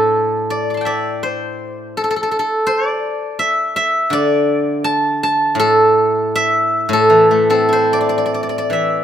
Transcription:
0, 0, Header, 1, 2, 480
1, 0, Start_track
1, 0, Tempo, 725514
1, 1774, Time_signature, 4, 2, 24, 8
1, 3698, Tempo, 757576
1, 4658, Tempo, 798935
1, 5816, End_track
2, 0, Start_track
2, 0, Title_t, "Guzheng"
2, 0, Program_c, 0, 107
2, 0, Note_on_c, 0, 45, 62
2, 0, Note_on_c, 0, 69, 77
2, 0, Note_on_c, 0, 72, 78
2, 333, Note_on_c, 0, 74, 82
2, 464, Note_on_c, 0, 86, 35
2, 490, Note_on_c, 0, 84, 39
2, 511, Note_on_c, 0, 81, 45
2, 536, Note_on_c, 0, 79, 47
2, 563, Note_on_c, 0, 76, 48
2, 568, Note_off_c, 0, 74, 0
2, 571, Note_on_c, 0, 74, 76
2, 676, Note_off_c, 0, 72, 0
2, 814, Note_on_c, 0, 72, 85
2, 1271, Note_off_c, 0, 86, 0
2, 1293, Note_off_c, 0, 69, 0
2, 1294, Note_off_c, 0, 45, 0
2, 1304, Note_on_c, 0, 69, 77
2, 1346, Note_off_c, 0, 69, 0
2, 1348, Note_on_c, 0, 69, 60
2, 1356, Note_off_c, 0, 84, 0
2, 1390, Note_off_c, 0, 69, 0
2, 1393, Note_on_c, 0, 69, 73
2, 1428, Note_off_c, 0, 69, 0
2, 1431, Note_on_c, 0, 69, 59
2, 1469, Note_off_c, 0, 81, 0
2, 1472, Note_off_c, 0, 69, 0
2, 1474, Note_on_c, 0, 69, 69
2, 1528, Note_off_c, 0, 69, 0
2, 1531, Note_on_c, 0, 69, 62
2, 1565, Note_off_c, 0, 79, 0
2, 1579, Note_off_c, 0, 69, 0
2, 1582, Note_on_c, 0, 69, 69
2, 1702, Note_off_c, 0, 76, 0
2, 1761, Note_off_c, 0, 74, 0
2, 1763, Note_off_c, 0, 72, 0
2, 1763, Note_on_c, 0, 72, 99
2, 1902, Note_off_c, 0, 72, 0
2, 1902, Note_on_c, 0, 74, 99
2, 2243, Note_on_c, 0, 76, 97
2, 2486, Note_off_c, 0, 76, 0
2, 2488, Note_on_c, 0, 76, 98
2, 2713, Note_on_c, 0, 50, 66
2, 2728, Note_off_c, 0, 74, 0
2, 2731, Note_on_c, 0, 74, 106
2, 3035, Note_off_c, 0, 69, 0
2, 3205, Note_on_c, 0, 81, 112
2, 3460, Note_off_c, 0, 81, 0
2, 3462, Note_on_c, 0, 81, 105
2, 3627, Note_off_c, 0, 76, 0
2, 3671, Note_on_c, 0, 45, 71
2, 3690, Note_off_c, 0, 50, 0
2, 3702, Note_on_c, 0, 69, 103
2, 3943, Note_off_c, 0, 74, 0
2, 4183, Note_on_c, 0, 76, 103
2, 4390, Note_off_c, 0, 81, 0
2, 4513, Note_off_c, 0, 45, 0
2, 4521, Note_on_c, 0, 45, 70
2, 4546, Note_off_c, 0, 69, 0
2, 4548, Note_on_c, 0, 69, 89
2, 4653, Note_on_c, 0, 52, 55
2, 4780, Note_on_c, 0, 57, 53
2, 4894, Note_on_c, 0, 60, 54
2, 4895, Note_off_c, 0, 69, 0
2, 4897, Note_on_c, 0, 69, 86
2, 5008, Note_on_c, 0, 64, 50
2, 5031, Note_on_c, 0, 72, 86
2, 5154, Note_on_c, 0, 74, 86
2, 5197, Note_off_c, 0, 74, 0
2, 5199, Note_on_c, 0, 74, 64
2, 5242, Note_off_c, 0, 76, 0
2, 5249, Note_off_c, 0, 74, 0
2, 5251, Note_on_c, 0, 74, 68
2, 5301, Note_off_c, 0, 74, 0
2, 5303, Note_on_c, 0, 74, 60
2, 5348, Note_off_c, 0, 74, 0
2, 5350, Note_on_c, 0, 74, 59
2, 5400, Note_off_c, 0, 74, 0
2, 5402, Note_on_c, 0, 74, 58
2, 5452, Note_off_c, 0, 74, 0
2, 5454, Note_on_c, 0, 74, 63
2, 5489, Note_off_c, 0, 74, 0
2, 5492, Note_on_c, 0, 74, 61
2, 5543, Note_off_c, 0, 74, 0
2, 5545, Note_on_c, 0, 74, 73
2, 5608, Note_off_c, 0, 52, 0
2, 5615, Note_on_c, 0, 52, 50
2, 5633, Note_on_c, 0, 76, 66
2, 5742, Note_off_c, 0, 57, 0
2, 5816, Note_off_c, 0, 45, 0
2, 5816, Note_off_c, 0, 52, 0
2, 5816, Note_off_c, 0, 60, 0
2, 5816, Note_off_c, 0, 64, 0
2, 5816, Note_off_c, 0, 69, 0
2, 5816, Note_off_c, 0, 72, 0
2, 5816, Note_off_c, 0, 74, 0
2, 5816, Note_off_c, 0, 76, 0
2, 5816, End_track
0, 0, End_of_file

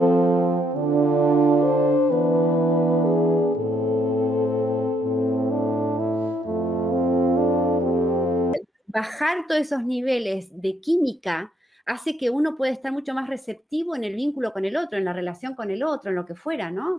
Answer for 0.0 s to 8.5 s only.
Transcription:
0, 0, Header, 1, 5, 480
1, 0, Start_track
1, 0, Tempo, 890208
1, 400, Time_signature, 6, 3, 24, 8
1, 885, Tempo, 936037
1, 1365, Tempo, 983607
1, 2325, Tempo, 956938
1, 3285, Tempo, 895522
1, 4398, End_track
2, 0, Start_track
2, 0, Title_t, "French horn"
2, 0, Program_c, 0, 60
2, 0, Note_on_c, 0, 69, 78
2, 237, Note_off_c, 0, 69, 0
2, 401, Note_on_c, 0, 65, 62
2, 881, Note_on_c, 0, 72, 60
2, 889, Note_off_c, 0, 65, 0
2, 1118, Note_on_c, 0, 71, 53
2, 1126, Note_off_c, 0, 72, 0
2, 1596, Note_on_c, 0, 68, 51
2, 1603, Note_off_c, 0, 71, 0
2, 1836, Note_off_c, 0, 68, 0
2, 1839, Note_on_c, 0, 69, 52
2, 3028, Note_off_c, 0, 69, 0
2, 3290, Note_on_c, 0, 69, 44
2, 4398, Note_off_c, 0, 69, 0
2, 4398, End_track
3, 0, Start_track
3, 0, Title_t, "French horn"
3, 0, Program_c, 1, 60
3, 0, Note_on_c, 1, 60, 52
3, 407, Note_on_c, 1, 62, 58
3, 415, Note_off_c, 1, 60, 0
3, 1131, Note_on_c, 1, 59, 46
3, 1139, Note_off_c, 1, 62, 0
3, 1845, Note_off_c, 1, 59, 0
3, 1848, Note_on_c, 1, 60, 37
3, 2910, Note_off_c, 1, 60, 0
3, 3285, Note_on_c, 1, 65, 41
3, 3989, Note_off_c, 1, 65, 0
3, 4012, Note_on_c, 1, 67, 43
3, 4247, Note_on_c, 1, 65, 42
3, 4255, Note_off_c, 1, 67, 0
3, 4398, Note_off_c, 1, 65, 0
3, 4398, End_track
4, 0, Start_track
4, 0, Title_t, "French horn"
4, 0, Program_c, 2, 60
4, 0, Note_on_c, 2, 60, 41
4, 391, Note_off_c, 2, 60, 0
4, 638, Note_on_c, 2, 62, 39
4, 1113, Note_off_c, 2, 62, 0
4, 1127, Note_on_c, 2, 62, 32
4, 1362, Note_off_c, 2, 62, 0
4, 1365, Note_on_c, 2, 62, 33
4, 1832, Note_off_c, 2, 62, 0
4, 2085, Note_on_c, 2, 60, 32
4, 2507, Note_off_c, 2, 60, 0
4, 2567, Note_on_c, 2, 60, 37
4, 2809, Note_on_c, 2, 62, 34
4, 2816, Note_off_c, 2, 60, 0
4, 3050, Note_on_c, 2, 64, 37
4, 3058, Note_off_c, 2, 62, 0
4, 3278, Note_off_c, 2, 64, 0
4, 3281, Note_on_c, 2, 57, 41
4, 3529, Note_on_c, 2, 60, 46
4, 3537, Note_off_c, 2, 57, 0
4, 3773, Note_on_c, 2, 62, 43
4, 3781, Note_off_c, 2, 60, 0
4, 4008, Note_off_c, 2, 62, 0
4, 4012, Note_on_c, 2, 60, 43
4, 4398, Note_off_c, 2, 60, 0
4, 4398, End_track
5, 0, Start_track
5, 0, Title_t, "French horn"
5, 0, Program_c, 3, 60
5, 0, Note_on_c, 3, 53, 59
5, 318, Note_off_c, 3, 53, 0
5, 403, Note_on_c, 3, 50, 56
5, 1040, Note_off_c, 3, 50, 0
5, 1125, Note_on_c, 3, 52, 45
5, 1756, Note_off_c, 3, 52, 0
5, 1844, Note_on_c, 3, 45, 39
5, 2481, Note_off_c, 3, 45, 0
5, 2570, Note_on_c, 3, 45, 38
5, 3206, Note_off_c, 3, 45, 0
5, 3290, Note_on_c, 3, 41, 45
5, 4398, Note_off_c, 3, 41, 0
5, 4398, End_track
0, 0, End_of_file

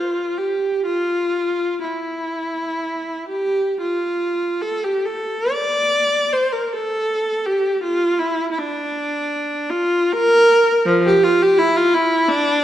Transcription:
0, 0, Header, 1, 2, 480
1, 0, Start_track
1, 0, Key_signature, -1, "major"
1, 0, Tempo, 950872
1, 435, Time_signature, 3, 2, 24, 8
1, 920, Tempo, 910470
1, 1400, Tempo, 1063830
1, 1880, Tempo, 817439
1, 2360, Tempo, 918836
1, 2840, Tempo, 805369
1, 3320, Tempo, 743494
1, 5240, Tempo, 828729
1, 5720, Tempo, 736196
1, 6200, Tempo, 694444
1, 7414, End_track
2, 0, Start_track
2, 0, Title_t, "Viola"
2, 0, Program_c, 0, 41
2, 0, Note_on_c, 0, 65, 71
2, 190, Note_on_c, 0, 67, 71
2, 194, Note_off_c, 0, 65, 0
2, 430, Note_on_c, 0, 65, 81
2, 435, Note_off_c, 0, 67, 0
2, 908, Note_off_c, 0, 65, 0
2, 928, Note_on_c, 0, 64, 62
2, 1646, Note_on_c, 0, 67, 77
2, 1651, Note_off_c, 0, 64, 0
2, 1863, Note_off_c, 0, 67, 0
2, 1885, Note_on_c, 0, 65, 72
2, 2360, Note_on_c, 0, 69, 85
2, 2362, Note_off_c, 0, 65, 0
2, 2472, Note_off_c, 0, 69, 0
2, 2478, Note_on_c, 0, 67, 76
2, 2590, Note_on_c, 0, 69, 82
2, 2597, Note_off_c, 0, 67, 0
2, 2834, Note_on_c, 0, 74, 104
2, 2838, Note_off_c, 0, 69, 0
2, 3311, Note_on_c, 0, 72, 89
2, 3317, Note_off_c, 0, 74, 0
2, 3435, Note_off_c, 0, 72, 0
2, 3438, Note_on_c, 0, 70, 77
2, 3560, Note_off_c, 0, 70, 0
2, 3571, Note_on_c, 0, 69, 90
2, 4043, Note_on_c, 0, 67, 87
2, 4046, Note_off_c, 0, 69, 0
2, 4280, Note_off_c, 0, 67, 0
2, 4283, Note_on_c, 0, 65, 90
2, 4516, Note_on_c, 0, 64, 86
2, 4520, Note_off_c, 0, 65, 0
2, 4716, Note_off_c, 0, 64, 0
2, 4724, Note_on_c, 0, 64, 64
2, 4769, Note_off_c, 0, 64, 0
2, 4769, Note_on_c, 0, 62, 86
2, 5464, Note_on_c, 0, 65, 101
2, 5471, Note_off_c, 0, 62, 0
2, 5714, Note_on_c, 0, 70, 127
2, 5716, Note_off_c, 0, 65, 0
2, 6187, Note_on_c, 0, 53, 99
2, 6197, Note_off_c, 0, 70, 0
2, 6310, Note_off_c, 0, 53, 0
2, 6324, Note_on_c, 0, 67, 96
2, 6437, Note_off_c, 0, 67, 0
2, 6446, Note_on_c, 0, 65, 104
2, 6559, Note_off_c, 0, 65, 0
2, 6577, Note_on_c, 0, 67, 103
2, 6684, Note_off_c, 0, 67, 0
2, 6688, Note_on_c, 0, 64, 112
2, 6799, Note_off_c, 0, 64, 0
2, 6813, Note_on_c, 0, 65, 106
2, 6922, Note_off_c, 0, 65, 0
2, 6932, Note_on_c, 0, 64, 104
2, 7165, Note_off_c, 0, 64, 0
2, 7176, Note_on_c, 0, 62, 114
2, 7411, Note_off_c, 0, 62, 0
2, 7414, End_track
0, 0, End_of_file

